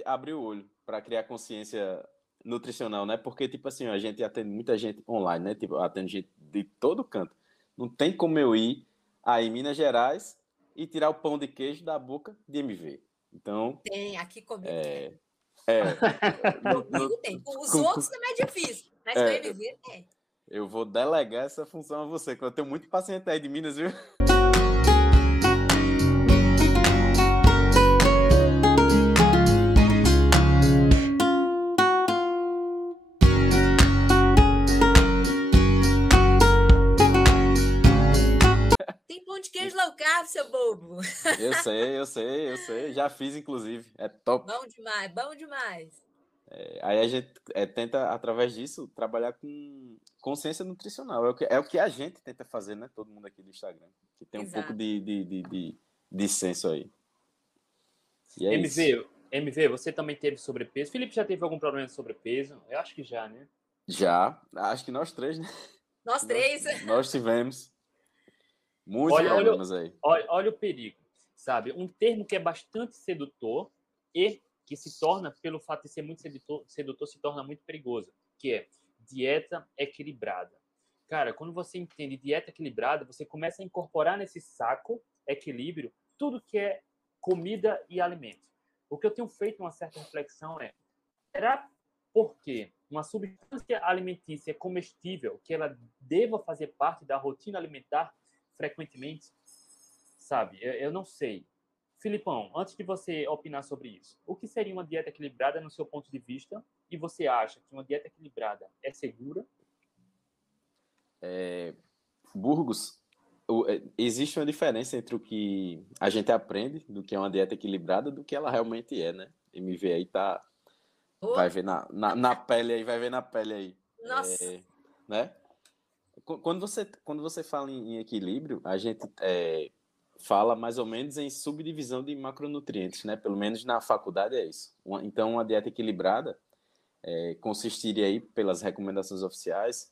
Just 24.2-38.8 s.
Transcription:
Already playing: F#1 A#3 F#4 C5 C#5
24.26 C#4 F#4 A#4, tambourine
24.54 F#3 C#4 F#4 A#4, clap
24.84 C#2 C#4 F#4 G#4 A#4, tambourine
25.12 F#3 C#4 F#4 A#4, kick
25.41 F#1 C#4 F#4 A#4, tambourine
25.69 F#3 C#4 D#4 F#4 A#4, clap
25.99 F1, tambourine
26.26 F#1 F#3 A#3 C#4 F#4 A#4 C#5, kick
26.57 C#4 D#4 F#4 A#4, tambourine
26.75 F4
26.85 F#1 F#3 C#4 F#4 A#4, clap
27.14 C#4 F#4 A#4, tambourine
27.44 F#1 F#3 C#4 F#4 A#4, kick
27.71 C#4 F#4 A#4, tambourine
27.76 B4
28.00 F#3 A#3 C#4 F#4 A#4 C#5, clap
28.05 C#5
28.29 C#2 C#3 F3 G#3 C#4 D#4 F4 G#4, kick, tambourine
28.33 D5
28.40 D#5
28.63 G#4
28.77 A#4
28.88 G#3 C#4 D#4 G#4, tambourine
29.17 C#3 F3 G#3 C#4 D#4 G#4, clap
29.33 F4
29.46 G#1 G#3 C#4 D#4 G#4, tambourine
29.76 G#3 C#4 D#4 G#4, kick
29.90 D#4
30.04 C#2 G#3 C#4 D#4 F4 G#4, tambourine
30.32 C#3 F3 G#3 C#4 D#4 G#4, clap
30.61 B1 C#4 F4 G#4, tambourine
30.91 kick, crash
31.20 F4
31.78 F#4
32.08 F4
33.21 F#1 F#3 C#4 F#4 A#4, kick
33.50 C#4 F#4 A#4, tambourine
33.79 F#1 F#3 C#4 F#4 A#4, kick, clap
34.09 F#4, tambourine
34.37 G#4, kick
34.67 C#4 F#4 A#4, tambourine
34.81 A#4
34.96 F#3 C#4 F#4 A#4, kick, clap
35.24 C#4 F#4 A#4, tambourine
35.52 F#1 F#3 C#4 F#4 A#4, kick
35.82 C#4 F#4 A#4, tambourine
36.11 F#1 F#3 C#4 F#4 A#4, kick, clap
36.40 A#4, tambourine
36.70 kick
36.97 F#1 C#4 F#4 G#4 A#4, tambourine
37.14 F#4
37.26 F#3 C#4 F#4 A#4, kick, clap
37.55 C#4 F#4 A#4, tambourine
37.84 G#1 G#2 C#3 F#3 C#4 F#4 G#4, kick
38.12 F#3 C#4 F#4 G#4, tambourine
38.40 G#1 F#3 C#4 F#4 G#4, kick, clap
38.44 F#4
38.70 A#4, tambourine

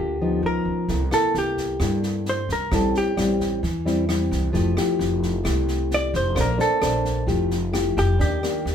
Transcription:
Already playing: D2 D3 A#3 F4 G4 A4
0.21 F3 B3 D#4
0.43 C#2 A#4
0.65 C#2
0.88 C2 C3 A#3 E4 A4, kick, snare
1.11 A#3 E4 A4, cross-stick, snare
1.34 C2, snare
1.38 G4
1.57 kick, snare
1.80 G2 A#3 E4 A4, kick, cross-stick, snare
2.03 snare
2.26 C5, snare
2.49 C2 A#4, kick, snare
2.71 A1 A2 G3 C4 E4 A4, kick, cross-stick, snare
2.95 G4, snare
3.17 A1 G3 C4 E4, cross-stick, snare
3.40 kick, snare
3.63 E2 E3, kick, snare
3.85 G3 C4 E4, snare
4.09 G3 C4 E4, cross-stick, snare
4.31 C2, kick, snare
4.53 F1 F3 A3 E4 G4, kick, snare
4.77 A3 E4 G4, cross-stick, snare
4.99 F1, snare
5.22 kick, snare
5.44 C2 C3 A3 E4 G4, kick, cross-stick, snare
5.68 snare
5.91 D5, snare
6.14 F1 C5, kick, snare
6.35 A#1 A#3 D4 A4 C5, kick, cross-stick, snare
6.41 A#4
6.58 D4 A4 C5, snare
6.81 A#1 D4 A4 C5, cross-stick, snare
7.05 kick, snare
7.27 F1 F3 A3 E4 G4, kick, snare
7.51 snare
7.72 A3 E4 G4, cross-stick, snare
7.97 F1 G4, kick, snare
8.19 D#2 D#3 A#3 D4 G4, kick, snare
8.43 A#3 D4 G4, cross-stick, snare
8.65 D#2, snare

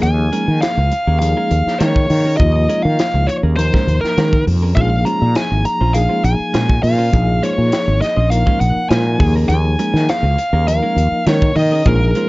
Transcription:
Already playing: F3 A#3 D#4 G#4
0.03 D#2 G#5, closed hi-hat
0.18 muted clean electric guitar stroke
0.32 G#3 C#4 G#4 A#4, closed hi-hat
0.48 D#3, muted clean electric guitar stroke
0.61 F5, snare, closed hi-hat
0.77 C#2, muted clean electric guitar stroke
0.92 muted clean electric guitar stroke, closed hi-hat
1.07 D#2 C#4 G#4 A#4
1.19 F3 A#3 D#4 G#4 F5, muted clean electric guitar stroke, closed hi-hat
1.37 G#3 C#4 G#4 A#4
1.51 D#2, closed hi-hat
1.67 muted fretless electric bass stroke, snare
1.78 D#3 G#3 C#4 G#4 A#4 C#5, snare, closed hi-hat
1.96 kick
2.10 D#3, muted clean electric guitar stroke, open hi-hat
2.25 C#4 G#4 A#4
2.37 D#2 F3 A#3 D#4 F4 D#5, kick, closed hi-hat
2.55 muted clean electric guitar stroke
2.69 G#3 C#4 G#4 A#4, closed hi-hat
2.82 D#3 F5, muted clean electric guitar stroke
2.99 snare, closed hi-hat
3.14 C#2, muted clean electric guitar stroke
3.27 C#5, muted clean electric guitar stroke, closed hi-hat
3.43 D#2 C#4 G#4 A#4
3.56 F3 A#3 D#4 A#4 C5, muted clean electric guitar stroke, closed hi-hat
3.74 G#3 C#4 G#4 A#4, kick, snare
3.87 D#2, closed hi-hat
4.01 A#4, muted fretless electric bass stroke, snare
4.17 D#3 G#3 C#4 G#4 A#4, snare, closed hi-hat
4.33 muted clean electric guitar stroke, kick
4.47 F2, muted clean electric guitar stroke, open hi-hat
4.62 C#4 G#4 A#4
4.75 A#1 F3 G#3 A#3 C#4 D#4 F4 G#4 C5 F5, kick, closed hi-hat
4.92 muted clean electric guitar stroke
5.05 G#3 C#4 F4 C5 A#5, closed hi-hat
5.21 A#2, muted clean electric guitar stroke
5.35 G#5, snare, closed hi-hat
5.51 G#1, muted clean electric guitar stroke
5.65 A#5, muted clean electric guitar stroke, closed hi-hat
5.81 A#1 C#4 F4 C5
5.94 F3 A#3 D#4 G#4 F5, muted clean electric guitar stroke, closed hi-hat
6.09 G#3 C#4 F4 C5
6.24 A#1 G#5, muted clean electric guitar stroke, closed hi-hat
6.53 A#2 G#3 C#4 F4 C5, snare, closed hi-hat
6.69 muted clean electric guitar stroke, kick
6.83 A#2 F5, muted clean electric guitar stroke, open hi-hat
6.98 C#4 F4 C5
7.12 A#1 F3 A#3 D#4 G#4, kick, closed hi-hat
7.28 muted clean electric guitar stroke
7.42 G#3 C#4 F4 C5 C#5, closed hi-hat
7.58 A#2, muted clean electric guitar stroke
7.72 snare, closed hi-hat
7.88 G#1, muted clean electric guitar stroke
8.01 D#5, muted clean electric guitar stroke, snare, closed hi-hat
8.16 A#1 C#4 F4 C5
8.29 F3 A#3 D#4 A#4 F5, muted clean electric guitar stroke, closed hi-hat
8.46 G#3 C#4 F4 C5, kick
8.60 A#1 F#5, muted clean electric guitar stroke, closed hi-hat
8.76 muted fretless electric bass stroke
8.89 A#2 G#3 C#4 F4 C5 G#5, snare, closed hi-hat
9.06 muted clean electric guitar stroke
9.18 D#2 F3 A#3 D#4 G#4, muted clean electric guitar stroke, kick, open hi-hat
9.36 C#4 G#4 A#4
9.49 D#2 G#5, closed hi-hat
9.65 muted clean electric guitar stroke
9.79 G#3 C#4 G#4 A#4, closed hi-hat
9.94 D#3, muted clean electric guitar stroke, snare
10.09 F5, snare, closed hi-hat
10.23 C#2, muted clean electric guitar stroke
10.38 muted clean electric guitar stroke, closed hi-hat
10.53 D#2 C#4 G#4 A#4
10.67 F3 A#3 D#4 A#4 F5, muted clean electric guitar stroke, closed hi-hat
10.83 G#3 C#4 G#4 A#4
10.96 D#2, muted clean electric guitar stroke, closed hi-hat
11.12 muted fretless electric bass stroke
11.26 D#3 G#3 C#4 G#4 A#4 C#5, snare, closed hi-hat
11.42 muted clean electric guitar stroke, kick
11.56 D#3 D#5, muted clean electric guitar stroke, open hi-hat
11.72 C#4 G#4 A#4
11.85 A#1 F3 G#3 A#3 C#4 D#4 F4 G#4 A#4 C5, kick, closed hi-hat
12.01 muted clean electric guitar stroke
12.15 G#3 C#4 F4 C5, closed hi-hat

